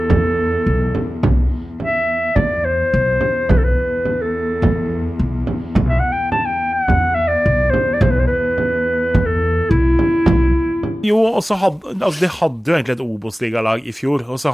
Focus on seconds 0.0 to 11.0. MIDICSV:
0, 0, Header, 1, 5, 480
1, 0, Start_track
1, 0, Tempo, 565504
1, 83, Time_signature, 4, 2, 24, 8
1, 9366, End_track
2, 0, Start_track
2, 0, Title_t, "Clarinet"
2, 0, Program_c, 0, 71
2, 0, Note_on_c, 0, 69, 93
2, 1056, Note_off_c, 0, 69, 0
2, 1537, Note_on_c, 0, 76, 89
2, 1998, Note_on_c, 0, 74, 93
2, 2011, Note_off_c, 0, 76, 0
2, 2249, Note_on_c, 0, 72, 94
2, 2262, Note_off_c, 0, 74, 0
2, 2973, Note_on_c, 0, 71, 85
2, 2986, Note_off_c, 0, 72, 0
2, 3031, Note_on_c, 0, 69, 73
2, 3044, Note_off_c, 0, 71, 0
2, 3087, Note_on_c, 0, 71, 87
2, 3100, Note_off_c, 0, 69, 0
2, 3578, Note_on_c, 0, 69, 73
2, 3591, Note_off_c, 0, 71, 0
2, 4350, Note_off_c, 0, 69, 0
2, 5000, Note_on_c, 0, 76, 85
2, 5090, Note_on_c, 0, 78, 87
2, 5103, Note_off_c, 0, 76, 0
2, 5195, Note_on_c, 0, 79, 86
2, 5208, Note_off_c, 0, 78, 0
2, 5355, Note_off_c, 0, 79, 0
2, 5360, Note_on_c, 0, 81, 90
2, 5478, Note_on_c, 0, 79, 93
2, 5491, Note_off_c, 0, 81, 0
2, 5712, Note_off_c, 0, 79, 0
2, 5712, Note_on_c, 0, 79, 114
2, 5823, Note_off_c, 0, 79, 0
2, 5823, Note_on_c, 0, 78, 114
2, 6065, Note_on_c, 0, 76, 98
2, 6078, Note_off_c, 0, 78, 0
2, 6175, Note_on_c, 0, 74, 107
2, 6188, Note_off_c, 0, 76, 0
2, 6537, Note_on_c, 0, 72, 94
2, 6550, Note_off_c, 0, 74, 0
2, 6738, Note_on_c, 0, 74, 85
2, 6751, Note_off_c, 0, 72, 0
2, 6808, Note_on_c, 0, 72, 89
2, 6820, Note_off_c, 0, 74, 0
2, 6880, Note_on_c, 0, 71, 92
2, 6893, Note_off_c, 0, 72, 0
2, 6955, Note_on_c, 0, 72, 83
2, 6967, Note_off_c, 0, 71, 0
2, 6972, Note_off_c, 0, 72, 0
2, 7021, Note_on_c, 0, 71, 94
2, 7859, Note_on_c, 0, 69, 103
2, 7872, Note_off_c, 0, 71, 0
2, 8232, Note_on_c, 0, 64, 97
2, 8245, Note_off_c, 0, 69, 0
2, 9366, Note_off_c, 0, 64, 0
2, 9366, End_track
3, 0, Start_track
3, 0, Title_t, "Cello"
3, 0, Program_c, 1, 42
3, 0, Note_on_c, 1, 40, 78
3, 2007, Note_off_c, 1, 40, 0
3, 2012, Note_on_c, 1, 40, 72
3, 5837, Note_off_c, 1, 40, 0
3, 5842, Note_on_c, 1, 40, 74
3, 9366, Note_off_c, 1, 40, 0
3, 9366, End_track
4, 0, Start_track
4, 0, Title_t, "Upright bass"
4, 0, Program_c, 2, 32
4, 88, Note_on_c, 2, 40, 87
4, 469, Note_off_c, 2, 40, 0
4, 564, Note_on_c, 2, 35, 89
4, 756, Note_off_c, 2, 35, 0
4, 1045, Note_on_c, 2, 35, 93
4, 1237, Note_off_c, 2, 35, 0
4, 2004, Note_on_c, 2, 40, 84
4, 2388, Note_off_c, 2, 40, 0
4, 2491, Note_on_c, 2, 35, 89
4, 2681, Note_off_c, 2, 35, 0
4, 2973, Note_on_c, 2, 35, 88
4, 3162, Note_off_c, 2, 35, 0
4, 3923, Note_on_c, 2, 40, 90
4, 4307, Note_off_c, 2, 40, 0
4, 4409, Note_on_c, 2, 35, 84
4, 4599, Note_off_c, 2, 35, 0
4, 4888, Note_on_c, 2, 35, 105
4, 5079, Note_off_c, 2, 35, 0
4, 5852, Note_on_c, 2, 40, 88
4, 6232, Note_off_c, 2, 40, 0
4, 6329, Note_on_c, 2, 35, 94
4, 6518, Note_off_c, 2, 35, 0
4, 6797, Note_on_c, 2, 35, 107
4, 6991, Note_off_c, 2, 35, 0
4, 7763, Note_on_c, 2, 40, 103
4, 8146, Note_off_c, 2, 40, 0
4, 8239, Note_on_c, 2, 35, 96
4, 8432, Note_off_c, 2, 35, 0
4, 8722, Note_on_c, 2, 35, 109
4, 8913, Note_off_c, 2, 35, 0
4, 9366, End_track
5, 0, Start_track
5, 0, Title_t, "Frame drum"
5, 82, Note_on_c, 9, 64, 96
5, 167, Note_off_c, 9, 64, 0
5, 804, Note_on_c, 9, 64, 66
5, 889, Note_off_c, 9, 64, 0
5, 1048, Note_on_c, 9, 64, 95
5, 1133, Note_off_c, 9, 64, 0
5, 1527, Note_on_c, 9, 64, 59
5, 1612, Note_off_c, 9, 64, 0
5, 2002, Note_on_c, 9, 64, 83
5, 2087, Note_off_c, 9, 64, 0
5, 2723, Note_on_c, 9, 64, 64
5, 2808, Note_off_c, 9, 64, 0
5, 2965, Note_on_c, 9, 64, 99
5, 3049, Note_off_c, 9, 64, 0
5, 3442, Note_on_c, 9, 64, 59
5, 3527, Note_off_c, 9, 64, 0
5, 3931, Note_on_c, 9, 64, 94
5, 4015, Note_off_c, 9, 64, 0
5, 4644, Note_on_c, 9, 64, 66
5, 4729, Note_off_c, 9, 64, 0
5, 4883, Note_on_c, 9, 64, 95
5, 4967, Note_off_c, 9, 64, 0
5, 5364, Note_on_c, 9, 64, 64
5, 5449, Note_off_c, 9, 64, 0
5, 5841, Note_on_c, 9, 64, 81
5, 5926, Note_off_c, 9, 64, 0
5, 6567, Note_on_c, 9, 64, 71
5, 6652, Note_off_c, 9, 64, 0
5, 6804, Note_on_c, 9, 64, 97
5, 6888, Note_off_c, 9, 64, 0
5, 7282, Note_on_c, 9, 64, 64
5, 7367, Note_off_c, 9, 64, 0
5, 7762, Note_on_c, 9, 64, 96
5, 7847, Note_off_c, 9, 64, 0
5, 8480, Note_on_c, 9, 64, 72
5, 8564, Note_off_c, 9, 64, 0
5, 8710, Note_on_c, 9, 64, 117
5, 8795, Note_off_c, 9, 64, 0
5, 9196, Note_on_c, 9, 64, 62
5, 9281, Note_off_c, 9, 64, 0
5, 9366, End_track
0, 0, End_of_file